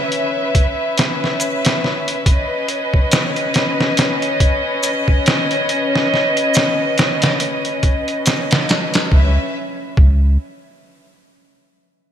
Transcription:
Already playing: violin section C#4 B4 E5
0.12 closed hi-hat
0.55 kick, closed hi-hat
0.98 snare, closed hi-hat
1.24 snare
1.40 closed hi-hat, maracas
1.65 snare, closed hi-hat
1.84 snare
2.08 closed hi-hat
2.26 violin section C#4 D#5, kick, closed hi-hat
2.68 closed hi-hat
2.94 kick
3.12 snare, closed hi-hat, maracas
3.36 closed hi-hat
3.54 snare, closed hi-hat
3.81 snare
3.97 snare, closed hi-hat
4.22 closed hi-hat
4.40 kick, closed hi-hat
4.83 closed hi-hat, maracas
5.08 kick
5.26 snare, closed hi-hat
5.51 closed hi-hat
5.69 closed hi-hat
5.96 snare
6.14 snare
6.37 closed hi-hat
6.54 snare, closed hi-hat, maracas
6.98 snare, closed hi-hat
7.22 snare, closed hi-hat
7.40 closed hi-hat
7.65 closed hi-hat
7.83 kick, closed hi-hat
8.08 closed hi-hat
8.26 snare, closed hi-hat, maracas
8.51 snare, closed hi-hat
8.69 snare, closed hi-hat
8.94 snare, closed hi-hat
9.12 sub bass C#2, violin section C#4 B4 E5, kick
9.97 sub bass C#2, kick

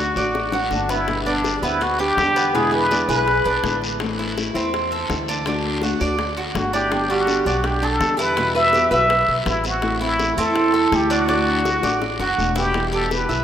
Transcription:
Already playing: upright bass D2, nylon-string guitar D3, cuban tres F#4, muted trumpet F#4
0.00 nylon-string guitar A3 D4 F#4
0.16 upright bass A1, nylon-string guitar A3 D4 F#4, cuban tres D5, short guiro
0.34 muted nylon-string guitar stroke, high bongo, long guiro
0.52 cuban tres F#4, low bongo
0.71 upright bass G1, nylon-string guitar D3 A3 D4 F#4, muted trumpet D4, low bongo, short guiro
0.89 cuban tres B3, nylon-string guitar B3, muted trumpet E4, low bongo, short guiro
1.07 nylon-string guitar B2 D3 G3 B3 G4, high bongo, long guiro
1.26 nylon-string guitar B3, cuban tres D4, muted trumpet D4, high bongo
1.44 nylon-string guitar D3 G3 B3 G4, high bongo, short guiro
1.62 upright bass D2, nylon-string guitar D3 G3 B3 C4 G4, cuban tres B3, muted trumpet E4, high bongo, short guiro
1.81 nylon-string guitar D4, muted trumpet F#4, muted nylon-string guitar stroke, high bongo, long guiro
1.99 nylon-string guitar D4, cuban tres G4, muted trumpet G4, high bongo
2.17 upright bass E2, nylon-string guitar D3 G3 B3 G4, high bongo, low bongo, short guiro
2.36 cuban tres B3, short guiro
2.54 nylon-string guitar B2 D3 G#3 B3 E4, cuban tres B3, muted trumpet G#4, high bongo, long guiro
2.72 nylon-string guitar G#4, muted trumpet B4, high bongo
2.90 nylon-string guitar D3 G#3 B3 E4, cuban tres D4, high bongo, short guiro
3.08 upright bass B1, nylon-string guitar D3 G#3 B3 E4 G#4, cuban tres B4, muted trumpet B4, short guiro
3.27 muted nylon-string guitar stroke, high bongo, long guiro
3.45 upright bass B1, cuban tres D4, high bongo
3.63 upright bass A1, nylon-string guitar D3 G#3 B3 E4, high bongo, low bongo, short guiro
3.82 high bongo, short guiro
4.00 nylon-string guitar E3 A3 C4 E4, high bongo, long guiro
4.19 cuban tres E4, high bongo
4.36 nylon-string guitar E3 A3 C4 E4, high bongo, short guiro
4.54 upright bass E2, nylon-string guitar A3 C4 E4, cuban tres C4, high bongo, short guiro
4.73 muted nylon-string guitar stroke, high bongo, long guiro
4.92 cuban tres A4, high bongo
5.09 upright bass D2, nylon-string guitar E3 A3 C4 E4, high bongo, low bongo, short guiro
5.28 cuban tres D4, short guiro
5.46 nylon-string guitar D3 A3 D4 F#4, cuban tres D4, high bongo, long guiro
5.64 high bongo
5.82 nylon-string guitar D3 A3 D4 F#4, cuban tres F#4, high bongo, short guiro
6.00 upright bass D2, nylon-string guitar A3 D4 F#4, cuban tres D5, short guiro
6.18 muted nylon-string guitar stroke, high bongo, long guiro
6.37 cuban tres F#4, high bongo
6.54 upright bass G1, nylon-string guitar D3 A3 D4 F#4, muted trumpet F#4, high bongo, low bongo, short guiro
6.73 cuban tres D4, nylon-string guitar E4, muted trumpet G4, high bongo, short guiro
6.91 nylon-string guitar D3 G3 B3 D4 G4, muted trumpet G4, high bongo, long guiro
7.10 cuban tres G3, nylon-string guitar D4, muted trumpet F#4, high bongo
7.27 nylon-string guitar D3 G3 B3 G4, high bongo, short guiro
7.45 upright bass B1, nylon-string guitar G3 B3 D4 G4, cuban tres D4, muted trumpet F#4, short guiro
7.64 nylon-string guitar D4, muted trumpet G4, muted nylon-string guitar stroke, high bongo, long guiro
7.82 nylon-string guitar D4, cuban tres A4, muted trumpet A4, high bongo
8.00 upright bass E2, nylon-string guitar D3 G3 B3 G4, high bongo, low bongo, short guiro
8.17 cuban tres E4, nylon-string guitar G4, short guiro
8.21 muted trumpet B4
8.37 nylon-string guitar B2 E3 G3 B3 F#4, cuban tres E4, high bongo, long guiro
8.55 nylon-string guitar B4, muted trumpet E5, high bongo
8.73 nylon-string guitar E3 G3 B3 F#4, cuban tres G4, high bongo, short guiro
8.91 upright bass B1, nylon-string guitar E3 G3 B3 F#4 B4, cuban tres E5, muted trumpet E5, short guiro
9.10 muted nylon-string guitar stroke, high bongo, long guiro
9.28 upright bass B1, high bongo
9.45 upright bass A1, nylon-string guitar E3 G3 B3 F#4, muted trumpet E4, high bongo, low bongo, short guiro
9.64 nylon-string guitar C4, high bongo, short guiro
9.68 muted trumpet F#4
9.82 nylon-string guitar E3 A3 C4 E4, high bongo, long guiro
10.00 nylon-string guitar C4, cuban tres E4, muted trumpet E4, high bongo
10.19 nylon-string guitar E3 A3 C4 E4, high bongo, short guiro
10.36 upright bass E2, nylon-string guitar A3 C4 E4, cuban tres C4, muted trumpet A4, high bongo, short guiro
10.54 muted nylon-string guitar stroke, high bongo, long guiro
10.74 cuban tres A4, high bongo
10.91 upright bass D2, nylon-string guitar E3 A3 C4 E4, high bongo, low bongo, short guiro
10.95 muted trumpet G4
11.10 cuban tres D4, nylon-string guitar D4, muted trumpet F#4, short guiro
11.27 nylon-string guitar D3 A3 D4 F#4, cuban tres D4, high bongo, long guiro
11.47 high bongo
11.64 nylon-string guitar D3 A3 D4 F#4, cuban tres F#4, high bongo, short guiro
11.82 upright bass A1, nylon-string guitar A3 D4 F#4, cuban tres D5, high bongo, short guiro
12.02 muted nylon-string guitar stroke, high bongo, long guiro
12.19 upright bass F#1, cuban tres F#4, muted trumpet F#4, low bongo
12.37 upright bass E1, nylon-string guitar D3 A3 D4 F#4, short guiro
12.55 nylon-string guitar B3, cuban tres E4, muted trumpet G4, low bongo, short guiro
12.73 nylon-string guitar B2 E3 G3 B3 E4, high bongo, long guiro
12.93 cuban tres G4, muted trumpet A4, high bongo
13.10 nylon-string guitar E3 G3 B3 E4, muted trumpet B4, high bongo, short guiro
13.29 upright bass B1, nylon-string guitar E3 G3 B3 E4, cuban tres E5, high bongo, short guiro

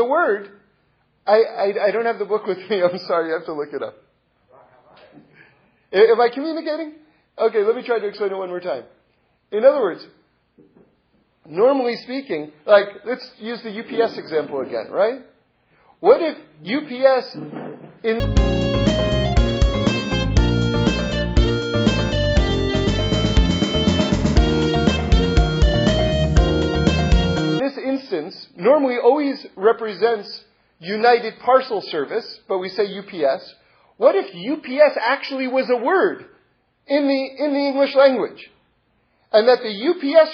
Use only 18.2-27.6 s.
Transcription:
Already playing: fretless electric bass G#1, fm electric piano A#2 G#3 C#4 F4 G#4
18.24 muted clean electric guitar stroke
18.36 fretless electric bass A#1, fm electric piano A#2 G#3 C#4 F4 G4, clean electric guitar C4 F4 G#4 C5, lead electric guitar C#5, kick, closed hi-hat
18.49 muted clean electric guitar stroke
18.62 muted clean electric guitar stroke, closed hi-hat
18.74 fretless electric bass G#1, clean electric guitar C4 F4 G#4 C5
18.86 fretless electric bass A#1, lead electric guitar D#5, muted clean electric guitar stroke, snare, closed hi-hat
18.99 clean electric guitar C4 F4 G#4 C5
19.11 fretless electric bass C2, clean electric guitar C4 F4 G#4 C5, closed hi-hat
19.24 lead electric guitar F5, muted clean electric guitar stroke
19.36 fretless electric bass A#2, clean electric guitar C4 F4 G#4 C5, lead electric guitar C#5, kick, closed hi-hat
19.49 muted clean electric guitar stroke
19.62 muted clean electric guitar stroke, kick, closed hi-hat
19.74 fretless electric bass G#2, clean electric guitar C4 F4 G#4 C5
19.87 fretless electric bass A#2, lead electric guitar C5, muted clean electric guitar stroke, snare, closed hi-hat
19.99 muted clean electric guitar stroke
20.11 fretless electric bass A#1, clean electric guitar C4 F4 G#4 C5, closed hi-hat
20.24 fretless electric bass G#1, muted clean electric guitar stroke
20.36 fretless electric bass A#1, fm electric piano A#2 A#3 D4 F4 A5, clean electric guitar D4 F4 A4 D5, lead electric guitar A#4, kick, closed hi-hat
20.49 muted clean electric guitar stroke
20.61 muted clean electric guitar stroke, closed hi-hat
20.74 fretless electric bass A1, clean electric guitar D4 F4 A4 D5
20.87 fretless electric bass A#1, lead electric guitar C5, muted clean electric guitar stroke, snare, closed hi-hat
20.99 clean electric guitar D4 F4 A4 D5
21.11 fretless electric bass A#1, clean electric guitar D4 F4 A4 D5, lead electric guitar D5, closed hi-hat
21.24 muted clean electric guitar stroke
21.36 fretless electric bass A#2, clean electric guitar D4 F4 A4 D5, lead electric guitar A#4, kick, closed hi-hat
21.49 muted clean electric guitar stroke
21.61 muted clean electric guitar stroke, closed hi-hat
21.74 fretless electric bass A2, clean electric guitar D4 F4 A4 D5
21.87 fretless electric bass A1, lead electric guitar C5, snare, closed hi-hat
21.99 clean electric guitar D4 F4 A4 D5
22.11 fretless electric bass G1, lead electric guitar D5, muted clean electric guitar stroke, closed hi-hat
22.24 muted clean electric guitar stroke
22.36 fretless electric bass F1, fm electric piano C4 D#4 F4 A4, clean electric guitar C4 F4 A4 D#5, lead electric guitar G4, kick, snare
22.49 muted clean electric guitar stroke, snare
22.61 muted clean electric guitar stroke
22.74 fretless electric bass F1, clean electric guitar C4 F4 A4 D#5, snare
22.86 fretless electric bass G1, lead electric guitar A4, muted clean electric guitar stroke, snare
22.99 clean electric guitar C4 F4 A4 D#5
23.11 fretless electric bass A1, clean electric guitar C4 F4 A4 D#5, snare
23.24 muted clean electric guitar stroke, snare
23.36 fretless electric bass F2, clean electric guitar C4 F4 A4 D#5, lead electric guitar A4, kick
23.49 muted clean electric guitar stroke, snare
23.61 muted clean electric guitar stroke, snare
23.74 fretless electric bass D#2, clean electric guitar C4 F4 A4 D#5
23.86 fretless electric bass F2, muted clean electric guitar stroke, snare
23.99 clean electric guitar C4 F4 A4 D#5, snare
24.11 fretless electric bass F1, muted clean electric guitar stroke, snare
24.24 fretless electric bass D2, muted clean electric guitar stroke, snare
24.36 fretless electric bass D#2, ambient pad D#3 F#3 F5, fm electric piano D#3 D#4 F4 F#4 A#4, clean electric guitar D#4 F#4 A#4 F5, lead electric guitar A#4, kick, crash
24.49 muted clean electric guitar stroke
24.61 lead electric guitar A#4, muted clean electric guitar stroke, closed hi-hat
24.74 fretless electric bass D2, clean electric guitar D#4 F#4 A#4 F5
24.86 fretless electric bass D#2, lead electric guitar C5, muted clean electric guitar stroke, snare, closed hi-hat
24.99 clean electric guitar D#4 F#4 A#4 F5
25.11 fretless electric bass F2, clean electric guitar D#4 F#4 A#4 F5, lead electric guitar A#4, kick, closed hi-hat
25.24 muted clean electric guitar stroke
25.36 fretless electric bass D#3, clean electric guitar D#4 F#4 A#4 F5, kick, closed hi-hat
25.49 muted clean electric guitar stroke
25.61 lead electric guitar D5, muted clean electric guitar stroke, kick, closed hi-hat
25.74 fretless electric bass A#2, clean electric guitar D#4 F#4 A#4 F5
25.86 fretless electric bass A#1, lead electric guitar D#5, muted clean electric guitar stroke, snare, closed hi-hat
25.99 clean electric guitar D#4 F#4 A#4 F5
26.12 fretless electric bass D2, muted clean electric guitar stroke, open hi-hat
26.24 muted clean electric guitar stroke
26.36 fretless electric bass D#2, fm electric piano D#3 D#4 F4 F#4 C5, clean electric guitar D#4 F#4 A#4 F5, lead electric guitar A#4, kick, closed hi-hat
26.49 muted clean electric guitar stroke
26.61 lead electric guitar A#4, muted clean electric guitar stroke, closed hi-hat
26.74 fretless electric bass D2, clean electric guitar D#4 F#4 A#4 F5
26.86 fretless electric bass D#2, lead electric guitar C5, muted clean electric guitar stroke, snare, closed hi-hat
26.99 clean electric guitar D#4 F#4 A#4 F5
27.11 fretless electric bass F2, clean electric guitar D#4 F#4 A#4 F5, lead electric guitar A#4, kick, closed hi-hat
27.24 muted clean electric guitar stroke
27.36 fretless electric bass D#3, clean electric guitar D#4 F#4 A#4 F5, closed hi-hat
27.49 muted clean electric guitar stroke

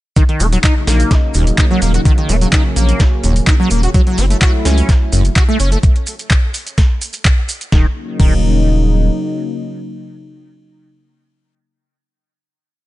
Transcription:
0.16 analog synth pad C#3 F#3 A#3 D#4, acid bass D#3, kick, closed hi-hat, maracas
0.29 acid bass D#3, closed hi-hat
0.40 sub bass D#1, acid bass A#3, open hi-hat, maracas
0.53 acid bass F#3, closed hi-hat, maracas
0.64 acid bass D#4, kick, clap, closed hi-hat, maracas
0.87 sub bass A#1, acid bass A#3, snare, open hi-hat, maracas
1.00 closed hi-hat, maracas
1.11 acid bass F#4, kick, snare, closed hi-hat, maracas
1.34 sub bass D#1, acid bass D#2, open hi-hat, maracas
1.47 closed hi-hat, maracas
1.58 acid bass D#4, kick, clap, closed hi-hat, maracas
1.71 acid bass F#3
1.82 sub bass D#1, acid bass A#3, open hi-hat, maracas
1.94 acid bass F#4, closed hi-hat, maracas
2.05 acid bass D#3, analog synth pad C#4, kick, closed hi-hat, maracas
2.18 acid bass D#3, closed hi-hat
2.29 sub bass D#1, acid bass A#3, open hi-hat, maracas
2.41 acid bass F#3, closed hi-hat, maracas
2.53 acid bass D#4, kick, clap, closed hi-hat, maracas
2.76 sub bass A#1, acid bass A#3, open hi-hat, maracas
2.89 closed hi-hat, maracas
3.00 acid bass F#4, kick, snare, closed hi-hat, maracas
3.24 sub bass D#1, acid bass D#2, open hi-hat, maracas
3.36 closed hi-hat, maracas
3.47 acid bass D#4, kick, clap, closed hi-hat, maracas
3.60 acid bass F#3
3.70 sub bass D#1, acid bass A#3, open hi-hat, maracas
3.83 acid bass F#4, closed hi-hat, maracas
3.94 analog synth pad F#3 A3 E4, acid bass F#3, kick, closed hi-hat, maracas
4.07 acid bass F#3, closed hi-hat
4.18 sub bass F#1, acid bass C#4, open hi-hat, maracas
4.30 acid bass A3, closed hi-hat, maracas
4.41 acid bass F#4, kick, clap, closed hi-hat, maracas
4.65 sub bass C#2, acid bass C#4, snare, open hi-hat, maracas
4.78 closed hi-hat, maracas
4.89 acid bass A3, kick, snare, closed hi-hat, maracas
5.12 sub bass F#1, acid bass F#2, open hi-hat, maracas
5.25 closed hi-hat, maracas
5.36 acid bass F#4, kick, clap, closed hi-hat, maracas
5.49 acid bass A3
5.60 sub bass F#1, acid bass C#4, open hi-hat, maracas
5.72 acid bass A3, closed hi-hat, maracas
5.83 kick, closed hi-hat, maracas
5.96 closed hi-hat
6.06 open hi-hat, maracas
6.19 closed hi-hat, maracas
6.30 kick, clap, closed hi-hat, maracas
6.54 open hi-hat, maracas
6.67 closed hi-hat, maracas
6.78 kick, snare, closed hi-hat, maracas
7.01 open hi-hat, maracas
7.13 closed hi-hat, maracas
7.25 kick, clap, closed hi-hat, maracas
7.49 open hi-hat, maracas
7.61 closed hi-hat, maracas
7.72 sub bass D#1, analog synth pad C#3 F#3 A#3 D#4, acid bass D#3, kick, snare
8.19 sub bass D#1, acid bass D#3, kick, crash

